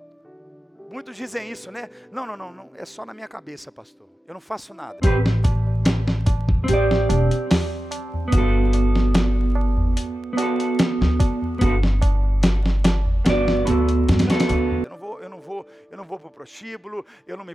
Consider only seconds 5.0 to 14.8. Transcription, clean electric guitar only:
\new Staff \with { instrumentName = "Clean electric guitar" } { \time 4/4 \key g \major \tempo 4 = 73 <c' g' b'>16 r4. r16 <c' g' d''>2 | <b fis' a'>2~ <b fis' a'>8 <b fis' a'>4. | <b fis' a'>16 r4. r16 <b fis' d''>8 <b fis' a'>8. <b fis' a'>8. | }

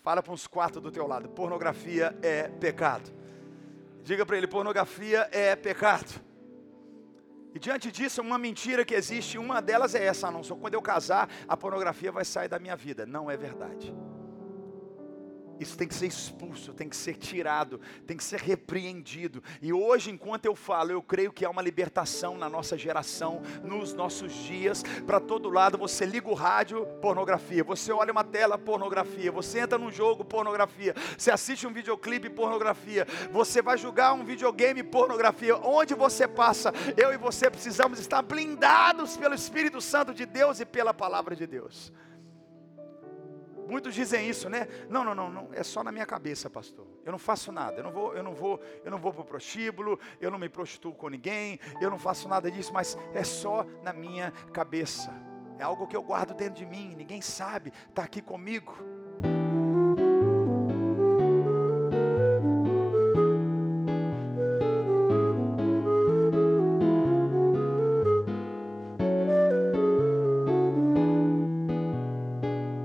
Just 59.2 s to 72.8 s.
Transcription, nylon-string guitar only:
\new Staff \with { instrumentName = "Nylon-string guitar" } { \time 4/4 \key a \major \tempo 4 = 123 << { <b d' g'>4 r8 <g cis' e'>4. <g cis' e'>4 | <a b fis'>4. <a b fis'>4. <a b fis'>8 r8 | <b d' gis'>4. <b d' gis'>4. <b d' gis'>4 | <gis cis' e'>4 <gis cis' e'>4. <gis cis' e'>4 <gis b f'>8~ |
<gis b f'>4 <gis b eis'>4 r8 <gis b eis'>4. | <cis' e' a'>4. <cis' e' a'>4. <cis' e' a'>8 r8 | <b d' gis'>4 r8 <b d' gis'>4. <b d' gis'>4 | } \\ { e2 a,2 | d2 a,2 | e2 b,2 | a,2 e2 |
cis2 gis,2 | fis2 cis2 | e2 b,2 | } >> }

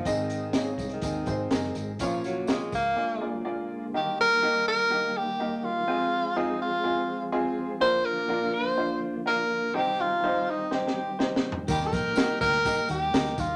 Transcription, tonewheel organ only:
<<
  \new Staff \with { instrumentName = "Tonewheel organ" } { \time 4/4 \key bes \minor \tempo 4 = 124 aes'1 | f'1 | \key ees \major g'1 | aes'1 |
f'1 | g'1~ | g'1 | }
  \new Staff \with { instrumentName = "Tonewheel organ" } { \clef bass \time 4/4 \key bes \minor << { c'1 | bes1 | \key ees \major bes1 | c'1 |
bes1 | c'1 | bes1 | } \\ { <ees aes>1 | <des f>2 <d aes>2 | <ees g>1 | <f aes>1 |
d1 | <ees g>1~ | <ees g>1 | } >> }
>>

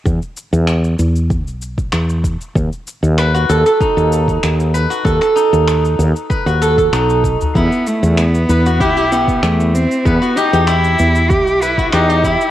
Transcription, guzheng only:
\new Staff \with { instrumentName = "Guzheng" } { \time 4/4 \key e \minor \tempo 4 = 96 r1 | r4 b'16 fis'16 a'16 a'16 dis'4 r8 b'16 fis'16 | a'16 a'16 dis'4 r8 b'16 fis'16 a'16 a'16 dis'4 | e'4 r8 b'16 fis'16 g'16 g'16 e'4 r8 |
b'16 fis'16 g'16 g'16 e'4 r8 b'16 fis'16 g'16 g'16 e'8 | }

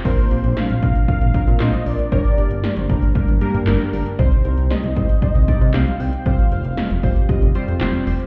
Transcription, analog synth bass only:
\new Staff \with { instrumentName = "Analog synth bass" } { \clef bass \time 4/4 \key bes \mixolydian \tempo 4 = 116 bes,,16 r16 bes,,16 bes,,16 r16 bes,,16 bes,,16 r8 bes,,16 r16 bes,16 bes,,16 r16 bes,,16 r16 | g,,16 r16 g,,16 g,,16 r16 g,,16 g,,16 r8 g,,16 r16 g,16 g,,16 r16 g,,16 r16 | c,16 r16 c,16 c,16 r16 c,16 c,16 r8 c,16 r16 c16 c,16 r16 c,16 r16 | f,,16 r16 f,,16 f,,16 r16 f,,16 f,,16 r8 f,,16 r16 f,16 f,,16 r16 f,,16 r16 | }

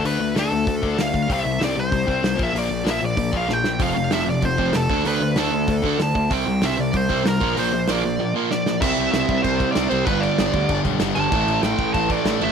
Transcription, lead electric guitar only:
\new Staff \with { instrumentName = "Lead electric guitar" } { \time 4/4 \key c \major \tempo 4 = 192 b'4 a'2 f''4 | e''4 d''8 c''2 e''8 | d''4 e''8 d''4 f''8 g''4 | f''4 e''8 d''8 c''4 a'4 |
b'4 a'2 a''4 | g''4 e''8 d''8 c''4 bes'4 | c''4 d''4. r8 d''4 | e''4 e''4 c''4 d''8 c''8 |
b'8 d''2 r4 a''8~ | a''4 g''4 a''8 d''4 e''8 | }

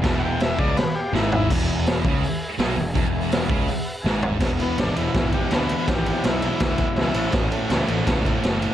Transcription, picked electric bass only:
\new Staff \with { instrumentName = "Picked electric bass" } { \clef bass \time 4/4 \key e \mixolydian \tempo 4 = 164 e,,4. cis,8 r4 gis,,4 | e,,4. cis,8 r4 b,,8 e,,8 | e,,4. cis,8 r4 gis,,4 | e,,4 gis,,8 e,,8 gis,,4 d,4 |
gis,,4 b,,4 d,4 cis,8 a,,8 | a,,4 cis,8 a,,8 cis,4 fis,,4 | }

